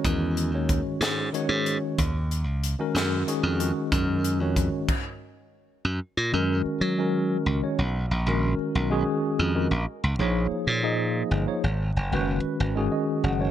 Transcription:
<<
  \new Staff \with { instrumentName = "Tine electric piano" } { \time 6/8 \key fis \major \tempo 4. = 62 << { r2. | r2. | r2. | r2. |
r2. | r2. | r2 dis''8 fis''8 | } \\ { <dis gis cis' fis' ais'>8. <dis gis cis' fis' cis''>4~ <dis gis cis' fis' cis''>16 <dis gis cis' fis' cis''>4 | r4 r16 <dis gis cis' fis' ais'>8. <dis gis cis' fis' gis'>8 <dis gis cis' fis' ais'>8 | <dis gis cis' fis' ais'>8. <dis gis cis' fis' cis''>8. r4. | r8. <dis gis cis' fis' ais'>4 <dis gis cis' fis' ais'>4 <dis gis cis' fis' cis''>16 |
r8. <dis gis cis' fis' ais'>4 <dis gis cis' fis' gis'>4 <dis gis cis' fis' ais'>16 | r8. <eis ais dis' gis' cis''>4 <eis ais dis' gis' dis''>4 <eis ais dis' gis' cis''>16 | r8. <dis gis cis' fis' b'>4 <dis gis cis' fis' gis'>4 <dis gis cis' fis' cis''>16 | } >> }
  \new Staff \with { instrumentName = "Slap bass" } { \clef bass \time 6/8 \key fis \major e,8. dis,8 r16 gis,8 r16 gis,8 r16 | dis,8. cis,8 r16 fis,8 r16 eis,8 r16 | fis,8. eis,8 r4. r16 | fis,16 r16 ais,16 fis,8 r16 fis4 cis,16 r16 |
b,,8 ais,,16 ais,,8 r16 b,,8 r8 eis,8 | ais,,16 r16 cis,16 ais,,8 r16 ais,4 g,,16 r16 | gis,,8 fis,,16 fis,,8 r16 gis,,8 r8 fis,,8 | }
  \new DrumStaff \with { instrumentName = "Drums" } \drummode { \time 6/8 <hh bd>8 hh8 <hh bd>8 <hh sn>8 hh8 hh8 | <hh bd>8 hh8 hh8 <hh sn>8 hh8 hh8 | <hh bd>8 hh8 <hh bd>8 <cymc bd>4. | r4. r4. |
r4. r4. | r4. r4. | r4. r4. | }
>>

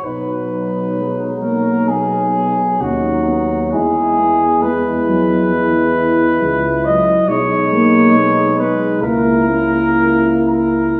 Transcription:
<<
  \new Staff \with { instrumentName = "Flugelhorn" } { \time 4/4 \key b \major \tempo 4 = 66 b'4. ais'8 gis'4 fis'4 | gis'4 b'2~ b'8 dis''8 | \key gis \minor cis''4. b'8 ais'4. ais'8 | }
  \new Staff \with { instrumentName = "French horn section" } { \time 4/4 \key b \major dis'2. dis'4 | e'4 e'2. | \key gis \minor dis'2 e'2 | }
  \new Staff \with { instrumentName = "Euphonium" } { \clef bass \time 4/4 \key b \major fis2. fis4 | gis4 gis2~ gis8 r8 | \key gis \minor gis2 ais2 | }
  \new Staff \with { instrumentName = "Euphonium" } { \clef bass \time 4/4 \key b \major fis4 gis8 ais8 b4 cis'8 b8 | gis8 b8 gis8 fis8 e4 gis8 fis8 | \key gis \minor gis8 ais8 b8 gis8 ais8 cis'4 r8 | }
  \new Staff \with { instrumentName = "Tuba" } { \clef bass \time 4/4 \key b \major b,,2. dis,4 | e,2. cis,8 r8 | \key gis \minor b,,2 cis,2 | }
>>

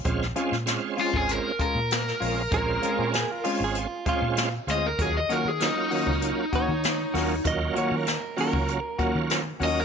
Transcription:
<<
  \new Staff \with { instrumentName = "Clean electric guitar" } { \time 4/4 \key bes \minor \tempo 4 = 97 r1 | bes'4 aes'16 f'8 aes'16 f'8 f'8. r8. | r2 r8 des''4. | ees''8 des''16 bes'8. bes'4.~ bes'16 r8. | }
  \new Staff \with { instrumentName = "Overdriven electric guitar" } { \time 4/4 \key bes \minor r4. f'16 aes'16 bes'8 bes'4.~ | bes'4. r2 ees''16 bes'16 | aes'16 ees''16 bes'16 aes'16 ees'2. | r2. r8 ees''16 bes'16 | }
  \new Staff \with { instrumentName = "Clean electric guitar" } { \time 4/4 \key bes \minor r8 <aes des' f'>8 r8 <aes des' f'>8 r8 <aes des' f'>8 r8 <aes des' f'>8 | r8 <aes des' f'>8 r8 <aes des' f'>8 r8 <aes des' f'>8 r8 <aes des' f'>8 | r8 <ees bes des' ges'>8 r8 <ees bes des' ges'>8 r8 <ees bes des' ges'>8 r8 <ees bes des' ges'>8 | r8 <ees bes des' ges'>8 r8 <ees bes des' ges'>8 r8 <ees bes des' ges'>8 r8 <ees bes des' ges'>8 | }
  \new Staff \with { instrumentName = "Tonewheel organ" } { \time 4/4 \key bes \minor <aes c' des' f'>8 <aes c' des' f'>8 <aes c' des' f'>4. r4 <aes c' des' f'>8 | <aes c' des' f'>4 r8 <aes c' des' f'>8 r8 <aes c' des' f'>8 r8 <aes c' des' f'>8 | <ges bes des' f'>8 <ges bes des' f'>8 <ges bes des' f'>4. r4 <ges bes des' f'>8 | <ges bes des' f'>4 r8 <ges bes des' f'>8 r8 <ges bes des' f'>8 r8 <ges bes des' f'>8 | }
  \new Staff \with { instrumentName = "Fingered electric bass" } { \clef bass \time 4/4 \key bes \minor bes,,8 r16 bes,8 r8 aes,,8 r8 bes,8. bes,,8 | bes,,8 r16 bes,8 r8 aes,,8 r8 bes,8. d,8 | ees,8 r16 ees8 r8 des,8 r8 ees8. ees,8 | ees,8 r16 ees8 r8 des,8 r8 ees8. ees,8 | }
  \new DrumStaff \with { instrumentName = "Drums" } \drummode { \time 4/4 <hh bd>16 sn16 hh16 sn16 <hh sn>8 hho16 bd16 hh8 <hh bd>8 <hh sn>16 sn16 hho8 | <hh bd>8 hh8 <hh sn>8 hho8 hh8 <hh bd>8 <hh sn>8 <hh sn>8 | <hh bd>8 hh8 <hh sn>8 hho16 bd16 hh8 <hh bd>8 <hh sn>8 <hho sn>8 | <hh bd>8 hh8 <hh sn>8 hho16 bd16 hh8 <hh bd>8 <hh sn>8 hho8 | }
>>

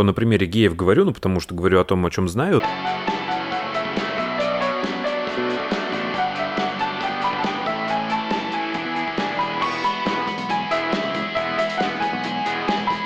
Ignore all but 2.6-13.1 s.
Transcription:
<<
  \new Staff \with { instrumentName = "Upright piano" } { \time 4/4 \key e \mixolydian \tempo 4 = 138 a''8 fis''8 a''8 fis''8 fis''8 e''4 e''8 | d''8 cis''4 d''2 r8 | fis''8 e''8 fis''8 a''8 g''8 b''16. a''32 g''8 e''8 | gis''8 a''8 a''8 gis''4. gis''8 b''8 |
cis'''8 b''4. gis''8 e''4. | e''8 e''8 fis''8 gis''4. gis''8 b''8 | }
  \new Staff \with { instrumentName = "Overdriven electric guitar" } { \time 4/4 \key e \mixolydian <fis a cis' a'>8 <a cis' a'>8 <fis a cis' a'>8 <fis a cis' a'>8 <fis a cis' a'>8 <fis a cis' a'>8 <fis a cis' a'>8 <fis b d' fis'>8 | <fis b d' fis'>8 <b d' fis'>8 <fis b d' fis'>8 <fis b d' fis'>8 <fis b d' fis'>8 <fis b d' fis'>8 <fis b d' fis'>8 <b d' fis'>8 | <b d' g'>8 <d' g'>8 <b d' g'>8 <b d' g'>8 <b d' g'>8 <b d' g'>8 <b d' g'>8 <e a cis' a'>8 | <e a cis' a'>8 <a cis' a'>8 <e a cis' a'>8 <e a cis' a'>8 <b d' gis'>8 <b d' gis'>8 <b d' gis'>8 <d' gis'>8 |
b4 b8 b8 e'8 gis'8 e'8 gis'8 | b4 b8 b8 e'8 gis'8 e'8 gis'8 | }
  \new Staff \with { instrumentName = "Overdriven electric guitar" } { \clef bass \time 4/4 \key e \mixolydian fis,8 cis8 e8 cis'8 a8 cis8 a8 b,8 | b,8 b,8 fis8 d'8 a8 b,8 a8 d'8 | g,8 d8 fis8 d'8 b8 d8 b8 a,8 | a,8 e4 e'8 e8 e8 d'8 gis'8 |
<e gis b>8 <e gis>8 <e gis b>8 <e gis>8 <e gis>8 <e gis b>8 <e gis>8 <e gis>8 | <e gis b>8 <e gis>8 <e gis b>8 <e gis>8 <e gis>8 <e gis b>8 <e gis>8 <e gis>8 | }
  \new Staff \with { instrumentName = "Picked electric bass" } { \clef bass \time 4/4 \key e \mixolydian fis,,4 fis,,4~ fis,,16 fis,,8 fis,,8 fis,,16 b,,8~ | b,,4 fis,8 r8. b,8 r8. a,,8 | g,,4 g,,4~ g,,16 g,,8 g,,8 g,,16 a,,8~ | a,,4 fis,,8 r8 e,,16 e,8 r16 fis,,8 e,,8 |
e,,8 r8 e,,8 r16 b,,8. e,,8 r16 cis,8 r16 | e,,8 r8 e,,8 r16 b,,8. e,,8 r16 e,,8 r16 | }
  \new DrumStaff \with { instrumentName = "Drums" } \drummode { \time 4/4 <hh bd>8 hh8 <hh sn>8 hh8 <hh bd>8 hh16 bd16 <hh sn>8 <hh bd>8 | hh8 hh8 <hh sn>8 hh8 <hh bd>8 hh16 bd16 <hh sn>8 <hh bd>8 | <hh bd>8 hh8 <hh sn>8 hh8 <hh bd>8 hh16 bd16 <hh sn>8 <hh bd>8 | hh8 hh8 <hh sn>8 hh8 <hh bd>8 hh16 bd16 <hh sn>8 <hh bd>8 |
<cymc bd>8 hh8 <hh sn>8 <hh bd>16 hh16 hh8 hh8 <hh sn>8 <hh bd>8 | <hh bd>8 hh16 hh16 <hh sn>8 <hh bd>8 hh8 hh8 <hh sn>8 <hh bd>8 | }
>>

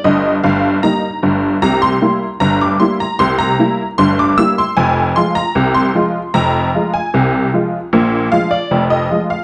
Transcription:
<<
  \new Staff \with { instrumentName = "Honky-tonk piano" } { \time 2/4 \key f \dorian \tempo 4 = 76 ees''8 f''8 bes''4 | bes''16 c'''8. bes''16 d'''16 c'''16 bes''16 | c'''16 bes''8. c'''16 d'''16 e'''16 c'''16 | aes''8 c'''16 bes''8 c'''8. |
bes''8. aes''8 r8. | r8 f''16 d''8 ees''8 f''16 | }
  \new Staff \with { instrumentName = "Honky-tonk piano" } { \clef bass \time 2/4 \key f \dorian <g,, g,>8 <g,, g,>8 <g bes ees'>8 <g,, g,>8 | <c, c>8 <g bes e'>8 <g,, g,>8 <g bes e'>8 | <c, c>8 <g bes e'>8 <g,, g,>8 <g bes e'>8 | <f,, f,>8 <f aes f'>8 <c, c>8 <f aes f'>8 |
<f,, f,>8 <f aes f'>8 <c, c>8 <f aes f'>8 | <bes,, bes,>8 <f aes f'>8 <f,, f,>8 <f aes f'>8 | }
>>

